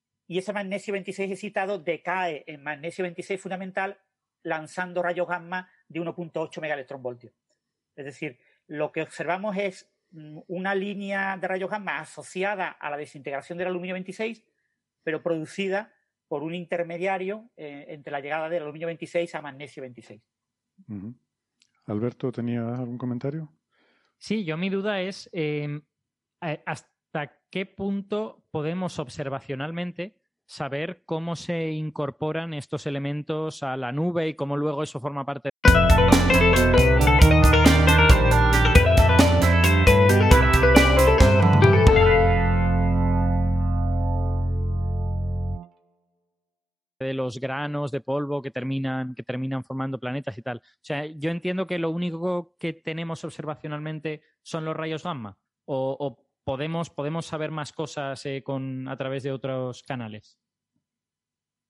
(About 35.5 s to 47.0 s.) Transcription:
35.65 fingered electric bass F1, clean electric guitar F2 B4, kick, closed hi-hat
35.75 clean electric guitar E5
35.89 fingered electric bass F1, clean electric guitar A4, kick, closed hi-hat
35.98 clean electric guitar B4
36.08 clean electric guitar D5, closed hi-hat
36.12 clean electric guitar D5, snare
36.30 fingered electric bass F1, clean electric guitar C5, closed hi-hat
36.34 clean electric guitar E4
36.41 clean electric guitar A4
36.53 clean electric guitar B2 C5, closed hi-hat
36.74 fingered electric bass C2, clean electric guitar C3 B4
36.78 kick, closed hi-hat
36.97 clean electric guitar D3 G4, closed hi-hat
37.07 clean electric guitar A4
37.19 fingered electric bass D#2, clean electric guitar D#3 A#4, kick, closed hi-hat
37.31 clean electric guitar D#5
37.42 fingered electric bass D#2, clean electric guitar D4, kick, closed hi-hat
37.53 clean electric guitar F4 A#4
37.65 clean electric guitar G4 D5, snare, closed hi-hat
37.87 clean electric guitar D4 C5, closed hi-hat
37.98 clean electric guitar A#4
38.09 fingered electric bass A#1, clean electric guitar G3 C5, kick, closed hi-hat
38.31 clean electric guitar D4 A#4, closed hi-hat
38.52 clean electric guitar G4, snare, closed hi-hat
38.65 clean electric guitar A4
38.75 clean electric guitar F2 B4, fingered electric bass F2, kick, closed hi-hat
38.86 clean electric guitar E5
38.97 fingered electric bass F2, clean electric guitar A4, kick, snare, closed hi-hat
39.09 clean electric guitar B4
39.19 clean electric guitar D5, snare, closed hi-hat
39.42 fingered electric bass F2, clean electric guitar E4 C5, snare, closed hi-hat
39.53 clean electric guitar A4
39.63 clean electric guitar G2 C5, closed hi-hat
39.87 fingered electric bass G2, clean electric guitar A2 B4, kick, closed hi-hat
40.09 clean electric guitar B2 G4, closed hi-hat
40.21 clean electric guitar A4
40.31 fingered electric bass C2, clean electric guitar C3 C4 E4 G4 B4, kick, closed hi-hat
40.42 clean electric guitar E5
40.53 fingered electric bass C2, clean electric guitar G4, kick, closed hi-hat
40.63 clean electric guitar B4
40.75 clean electric guitar B4 D5, snare, closed hi-hat
40.97 clean electric guitar E4 C5, closed hi-hat
41.08 clean electric guitar A4
41.18 fingered electric bass G2, clean electric guitar C3 C5, kick, snare
41.40 clean electric guitar D3 B4, high tom
41.53 mid tom
41.62 clean electric guitar E3 G4, mid tom
41.73 clean electric guitar A4
41.86 fingered electric bass F1, clean electric guitar F2 A4, kick, floor tom
41.91 clean electric guitar F3
41.96 clean electric guitar F5
42.01 clean electric guitar A4
42.06 clean electric guitar B4

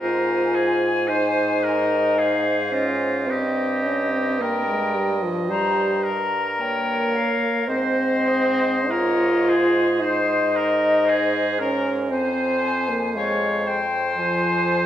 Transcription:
Already playing: bassoon G#2, french horn F4, oboe A#4, clarinet C5, flute G#5
0.55 oboe G#4
1.08 french horn D#4, oboe C5, clarinet C5
1.63 clarinet A#4, oboe A#4
2.17 oboe G#4, clarinet C5, flute F5
2.72 french horn C#4, oboe F4, flute D#5
3.26 bassoon G2, french horn C4, flute D#5
3.30 oboe G4, clarinet D#5
3.83 french horn C#4
4.12 french horn C4
4.40 french horn A#3, oboe A#4, flute G5
4.67 french horn G#3
4.95 french horn G3
5.22 french horn F3
5.49 french horn G3, oboe C5, flute A#5
6.04 oboe A#4, flute A#5
6.60 french horn A#3, clarinet C#5, flute G5
7.15 flute F5
7.68 bassoon G#2, french horn C4, clarinet C5, oboe C5, flute D#5
8.28 clarinet D#5
8.91 french horn F4, oboe A#4, flute C#5
9.49 oboe G#4, flute C5
9.99 french horn D#4, oboe C5, flute C5, clarinet D#5
10.55 oboe A#4, flute D#5
11.06 oboe G#4, clarinet C5
11.59 french horn C#4, clarinet A#4, oboe A#4
12.11 bassoon F2, french horn C4, clarinet C5, oboe C5, flute G#5
12.89 french horn A#3
13.15 french horn G#3, oboe C#5, flute F5
13.66 oboe C5, flute G5
14.17 french horn F3, clarinet C5, flute G#5

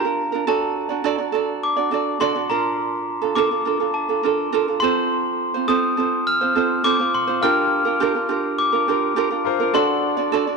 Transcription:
Already playing: glockenspiel A#5
0.05 ukulele D4 F4 A#4
0.32 ukulele D4 F4 A#4
0.47 ukulele D4 F#4 A4 D5, glockenspiel A5
0.89 ukulele D4 F#4 D5
1.04 ukulele D4 F#4 A4 D5
1.18 ukulele D4 F#4 D5
1.32 ukulele D4 F#4 A4 D5
1.63 glockenspiel D6
1.76 ukulele D4 F#4 D5
1.91 ukulele D4 F#4 A4 D5
2.20 ukulele D4 F#4 A4 D5, glockenspiel C6
2.35 ukulele D4 F#4 D5
2.50 ukulele D4 F4 A#4, glockenspiel A#5
3.22 ukulele D4 F4 A4
3.35 ukulele D4 F4 A4 A#4, glockenspiel D6
3.51 ukulele D4 F4 A4
3.65 ukulele D4 F4 A4 A#4
3.80 ukulele D4 F4 A4
3.94 glockenspiel A5
4.09 ukulele D4 F4 A4
4.23 ukulele D4 F4 A4 A#4
4.53 ukulele D4 F4 A4 A#4
4.68 ukulele D4 F4 A4
4.80 ukulele C4 F4 A4 C5, glockenspiel C6
5.54 ukulele C4 F4 C5
5.68 ukulele C4 F4 A4 C5, glockenspiel D#6
5.97 ukulele C4 F4 A4 C5
6.27 glockenspiel F6
6.41 ukulele C4 F4 C5
6.55 ukulele C4 F4 A4 C5
6.84 ukulele C4 F4 A4 C5, glockenspiel D6
6.99 ukulele C4 F4 C5
7.14 glockenspiel C6
7.27 ukulele C4 F4 C5
7.41 ukulele D4 F4 G4 A#4, grand piano F4 A#4 G5, glockenspiel F6
7.85 ukulele D4 F4 A#4
8.00 ukulele D4 F4 G4 A#4
8.15 ukulele D4 F4 A#4
8.29 ukulele D4 F4 G4 A#4
8.59 glockenspiel D6
8.72 ukulele D4 F4 A#4
8.88 ukulele D4 F4 G4 A#4
9.16 ukulele D4 F4 G4 A#4
9.31 ukulele D4 F4 A#4
9.45 grand piano F4 A#4 C5
9.60 ukulele D4 F4 A#4
9.74 ukulele D4 F#4 A4 D5, grand piano D4 A4 F#5, glockenspiel C6
10.17 ukulele D4 F#4 D5
10.32 ukulele D4 F#4 A4 D5
10.47 ukulele D4 F#4 D5

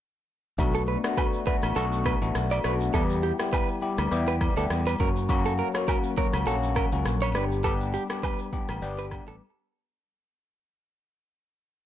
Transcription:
0.58 fingered electric bass B1, tine electric piano A3 B3 D4 F#4, kick, high agogo, shaker
0.75 clean electric guitar A4, shaker
0.88 clean electric guitar B4
1.04 tine electric piano A3 B3 D4 F#4, cross-stick, shaker
1.17 clean electric guitar B4, kick, high agogo, low woodblock, shaker
1.33 shaker
1.46 tine electric piano A3 B3 D4 F#4, clean electric guitar B4, kick
1.62 fingered electric bass A1, cross-stick, high agogo, shaker
1.76 fingered electric bass B1, tine electric piano A3 B3 D4 F#4, clean electric guitar A4, shaker
1.92 shaker
2.06 clean electric guitar B4, kick, cross-stick, high agogo
2.21 fingered electric bass A1, tine electric piano A3 B3 D4 F#4, shaker
2.35 fingered electric bass B1, cross-stick, shaker
2.51 clean electric guitar D5, high agogo, shaker
2.64 fingered electric bass B1, tine electric piano A3 B3 D4 F#4, clean electric guitar B4, cross-stick, shaker
2.81 shaker
2.94 fingered electric bass E2, tine electric piano G3 B3 E4 G4, clean electric guitar A4, kick, high agogo, shaker
3.10 shaker
3.23 clean electric guitar G4
3.39 tine electric piano G3 B3 E4 G4, cross-stick, shaker
3.53 clean electric guitar B4, kick, high agogo, low woodblock, shaker
3.68 shaker
3.82 tine electric piano G3 B3 E4 G4
3.98 fingered electric bass D2, cross-stick, high agogo, shaker
4.11 fingered electric bass E2, tine electric piano G3 B3 E4 G4, shaker
4.28 clean electric guitar B4, shaker
4.41 kick, cross-stick, high agogo
4.57 fingered electric bass D2, tine electric piano G3 B3 E4 G4, clean electric guitar A4, shaker
4.70 fingered electric bass E2, cross-stick, shaker
4.86 clean electric guitar B4, high agogo, shaker
4.99 fingered electric bass F#2, tine electric piano F#3 A#3 C#4 F#4, clean electric guitar A#4, kick, shaker
5.16 shaker
5.29 tine electric piano F#3 A#3 C#4 F#4, kick, high agogo, shaker
5.45 clean electric guitar A4, shaker
5.59 clean electric guitar A#4
5.74 tine electric piano F#3 A#3 C#4 F#4, cross-stick, shaker
5.88 clean electric guitar A#4, kick, high agogo, low woodblock, shaker
6.03 shaker
6.17 tine electric piano F#3 A#3 C#4 F#4, clean electric guitar A#4, kick
6.33 fingered electric bass C#2, cross-stick, high agogo, shaker
6.46 fingered electric bass A#1, tine electric piano F#3 A#3 C#4 F#4, clean electric guitar A4, shaker
6.63 shaker
6.76 clean electric guitar A#4, kick, cross-stick, high agogo
6.92 fingered electric bass C#2, tine electric piano F#3 A#3 C#4 F#4, shaker
7.06 fingered electric bass A#1, cross-stick, shaker
7.22 clean electric guitar C#5, high agogo, shaker
7.35 fingered electric bass G1, tine electric piano G3 B3 D4 G4, clean electric guitar B4, cross-stick, shaker
7.52 shaker
7.64 tine electric piano G3 B3 D4 G4, clean electric guitar A4, kick, high agogo, shaker
7.80 shaker
7.94 clean electric guitar G4, shaker
8.10 tine electric piano G3 B3 D4 G4, cross-stick, shaker
8.23 clean electric guitar B4, kick, high agogo, low woodblock, shaker
8.39 shaker
8.53 tine electric piano G3 B3 D4 G4, kick, shaker
8.68 fingered electric bass A1, cross-stick, high agogo, shaker
8.82 fingered electric bass G1, tine electric piano G3 B3 D4 G4, shaker
8.98 clean electric guitar B4, shaker
9.11 kick, cross-stick, high agogo, shaker
9.27 fingered electric bass A1, tine electric piano G3 B3 D4 G4, clean electric guitar A4, shaker

